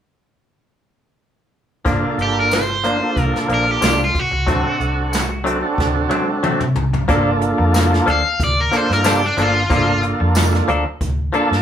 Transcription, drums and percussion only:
1.86 kick medium
1.86 closed hi-hat medium
2.18 closed hi-hat soft
2.51 snare medium
2.51 closed hi-hat medium
2.51 tambourine medium
2.84 closed hi-hat medium
3.17 kick medium
3.17 closed hi-hat medium
3.36 snare soft
3.49 closed hi-hat medium
3.82 snare loud
3.82 closed hi-hat medium
3.82 tambourine loud
4.15 kick medium
4.15 closed hi-hat medium
4.47 kick medium
4.47 closed hi-hat medium
4.80 closed hi-hat soft
5.13 snare loud
5.13 closed hi-hat medium
5.13 tambourine medium
5.46 closed hi-hat medium
5.78 kick medium
5.78 snare medium
6.11 high tom medium
6.44 mid tom medium
6.60 mid tom medium
6.76 floor tom medium
6.93 floor tom medium
7.08 kick loud
7.08 closed hi-hat medium
7.42 closed hi-hat medium
7.74 snare medium
7.74 closed hi-hat medium
7.74 tambourine loud
7.94 snare soft
8.07 closed hi-hat medium
8.40 kick medium
8.40 closed hi-hat medium
8.73 closed hi-hat medium
8.92 snare soft
9.04 snare loud
9.04 closed hi-hat medium
9.04 tambourine loud
9.38 closed hi-hat medium
9.70 kick medium
9.70 closed hi-hat medium
10.03 closed hi-hat medium
10.35 snare loud
10.35 closed hi-hat medium
10.35 tambourine loud
10.55 snare soft
10.68 closed hi-hat medium
11.01 kick medium
11.01 closed hi-hat medium
11.33 closed hi-hat medium
11.53 snare soft

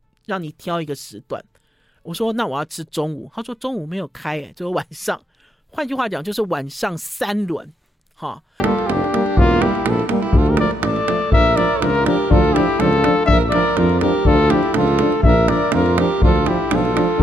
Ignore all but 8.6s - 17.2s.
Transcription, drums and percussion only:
8.64 davul high medium
8.79 davul high soft
8.90 davul high medium
9.04 davul high soft
9.14 davul high medium
9.26 davul high soft
9.37 davul low medium
9.51 davul high soft
9.62 davul high medium
9.75 davul high soft
9.86 davul high medium
9.99 davul high soft
10.09 davul high medium
10.23 davul high soft
10.33 davul low medium
10.46 davul high soft
10.57 davul high medium
10.71 davul high soft
10.83 davul high medium
10.96 davul high soft
11.08 davul high medium
11.32 davul low loud
11.46 davul high soft
11.57 davul high medium
11.82 davul high medium
11.95 davul high soft
12.06 davul high medium
12.31 davul low medium
12.44 davul high soft
12.56 davul high medium
12.80 davul high medium
12.93 davul high soft
13.04 davul high medium
13.28 davul low loud
13.41 davul high soft
13.52 davul high medium
13.77 davul high medium
13.89 davul high soft
14.01 davul high medium
14.25 davul low medium
14.39 davul high soft
14.50 davul high medium
14.63 davul high soft
14.74 davul high medium
14.88 davul high soft
14.99 davul high medium
15.12 davul high soft
15.23 davul low medium
15.48 davul high medium
15.72 davul high medium
15.86 davul high soft
15.98 davul high medium
16.22 davul low loud
16.36 davul high soft
16.46 davul high medium
16.71 davul high medium
16.85 davul high soft
16.97 davul high medium

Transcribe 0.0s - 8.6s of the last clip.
让你挑一个时段。”我说那我要吃中午，他说中午没有开，诶，只有晚上。换句话讲，就是晚上三轮，哈，